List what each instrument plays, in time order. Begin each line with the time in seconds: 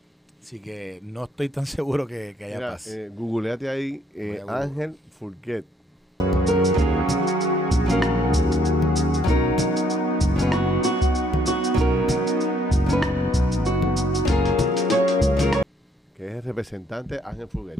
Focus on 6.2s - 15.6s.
Already playing: fretless electric bass F#2, analog synth pad D#3 F#3 C#4 F#4 G#4, nylon-string guitar F#3 C#4 G#4 B4 F5, synth texture F#4 F#5
6.33 kick, high conga
6.47 nylon-string guitar A#4, shaker
6.65 shaker
6.74 fretless electric bass D#2, nylon-string guitar F#3 C#4, kick, shaker
6.78 nylon-string guitar G#4 F5
7.09 high conga, low conga, shaker
7.27 shaker
7.41 shaker
7.71 fretless electric bass A#1, kick, shaker
7.86 nylon-string guitar F#3 C#4, high conga, shaker
7.90 nylon-string guitar A#4 F5
8.02 cross-stick, shaker
8.34 fretless electric bass D#2, kick, shaker
8.52 shaker
8.65 shaker
8.82 high conga
8.96 shaker
9.14 shaker
9.24 fretless electric bass B1, nylon-string guitar F#3 C#4, analog synth pad B3 D#4, kick, shaker
9.28 nylon-string guitar D#4 A#4
9.58 high conga, low conga, shaker
9.77 shaker
9.90 shaker
10.21 fretless electric bass F#1, kick, shaker
10.36 nylon-string guitar F#3 C#4, high conga, shaker
10.40 nylon-string guitar D#4 B4
10.52 nylon-string guitar F#4, cross-stick, shaker
10.84 nylon-string guitar F#4, shaker
11.02 kick, shaker
11.15 shaker
11.33 kick, high conga
11.46 nylon-string guitar F#4, shaker
11.64 shaker
11.74 fretless electric bass B1, nylon-string guitar F#3 C#4, kick, shaker
11.79 nylon-string guitar D#4 A#4
12.09 high conga, low conga, shaker
12.27 shaker
12.41 shaker
12.71 fretless electric bass F#1, kick, shaker
12.86 nylon-string guitar F#3 C#4, high conga, shaker
12.90 nylon-string guitar D#4 B4
13.02 kick, cross-stick, shaker
13.34 fretless electric bass B1, kick, shaker
13.52 shaker
13.65 fretless electric bass F#1, nylon-string guitar F#4, shaker
13.82 high conga
13.97 shaker
14.15 shaker
14.25 fretless electric bass F#1, nylon-string guitar F#3 C#4 F4, analog synth pad F#3 C#4 G#4 A#4 F5, kick, closed hi-hat, shaker
14.30 nylon-string guitar G#4 A#4
14.45 closed hi-hat
14.59 high bongo, high conga, low conga, shaker
14.77 closed hi-hat, shaker
14.90 nylon-string guitar C#5, closed hi-hat, high bongo, shaker
15.08 closed hi-hat
15.21 fretless electric bass C#2, kick, shaker
15.37 nylon-string guitar F#3 C#4, closed hi-hat, high bongo, high conga, shaker
15.41 nylon-string guitar F4 A#4
15.53 nylon-string guitar C#5, cross-stick, closed hi-hat, shaker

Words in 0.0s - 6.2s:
Así que no estoy tan seguro que, que haya Mira, paz. eh, googleate ahí eh. Ángel Furquet,